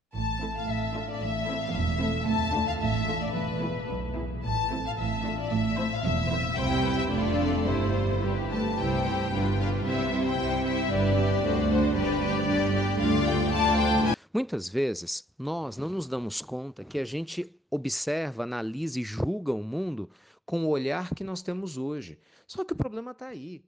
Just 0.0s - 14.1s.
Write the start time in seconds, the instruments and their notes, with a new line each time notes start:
0.15 double bass section A1, cello section A2, violin section A5
0.42 viola section A3 C4, violin section E4 A4
0.57 violin section F5
0.68 double bass section A1, cello section A2, violin section E5
0.94 viola section A3 D4, violin section F4 A4
1.10 violin section D5
1.21 double bass section A1, cello section A2, violin section E5
1.47 viola section A3 C4, violin section E4 A4
1.62 violin section F5
1.74 double bass section E1, cello section E2, violin section E5
2.01 viola section A3 C4, violin section E4 A4
2.27 cello section D2, double bass section D2, violin section A5
2.53 viola section A3 D4, violin section F4 A4
2.67 violin section F5
2.81 double bass section A1, cello section A2, violin section E5
3.07 viola section A3 D4, violin section F4 A4
3.22 violin section D5
3.34 double bass section E1, cello section E2, violin section B4
3.61 viola section E3 B3, violin section E4 G#4
3.90 double bass section B1, cello section B2
4.16 viola section E3 B3, violin section E4 G#4
4.44 double bass section A1, cello section A2, violin section A5
4.70 viola section E3 C4, violin section E4 A4
4.86 violin section F5
4.98 double bass section A1, cello section A2, violin section E5
5.25 viola section A3 D4, violin section F4 A4
5.40 violin section D5
5.51 double bass section A1, cello section A2, violin section E5
5.77 viola section A3 C4, violin section E4 C5
5.93 violin section F5
6.04 double bass section E1, cello section E2, violin section E5
6.30 viola section A3 C4, violin section E4 C5
6.56 double bass section C2, cello section C3, viola section G3 C4, violin section E4 C5 G5
6.83 violin section B4
6.98 violin section E5
7.10 double bass section F1, cello section F2, viola section A3 D4, violin section F4 A4 D5
7.66 double bass section G1, cello section G2, viola section G3 E4, violin section E4 C5
7.94 violin section F4
8.22 viola section G3, violin section G4 B4
8.50 viola section A3, violin section A5
8.77 double bass section C2, cello section C3, viola section G3 E4, violin section G4 C5 G5
9.05 viola section G3 E4, violin section G4 C5
9.32 double bass section G1, cello section G2, viola section G3 D4, violin section F4 B4
9.59 viola section G3 D4, violin section F4 B4 F5
9.85 double bass section C2, cello section C3, viola section G3 C4, violin section E4 C5 E5
10.11 viola section G3 C4, violin section E4 C5
10.26 violin section G5
10.38 double bass section C2, cello section C3, viola section G3 C4, violin section E4 C5
10.63 viola section G3 C4, violin section E4 C5 E5
10.89 double bass section G1, cello section G2, viola section G3 D4, violin section G4 B4 D5
11.16 viola section G3 D4
11.20 violin section G4 B4
11.44 double bass section D2, cello section D2, viola section A3 D4, violin section F#4 C5
11.69 viola section A3 D4, violin section F#4 C5
11.95 double bass section G1, cello section G2, viola section G3 D4, violin section G4 B4 D5
12.20 viola section G3 D4, violin section G4 D5
12.35 violin section D5
12.47 double bass section G1, cello section G2, viola section G3 D4, violin section G4 D5
12.72 viola section G3 D4, violin section G4 D5
12.99 cello section D2, double bass section D2, viola section A3 D4, violin section F4 D5 F5
13.26 violin section G5
13.51 viola section A3 D4, violin section F4 D5 A5
13.77 violin section C5 G5
14.04 double bass section E1, cello section E2, viola section E3 D4, violin section E4 B4 G#5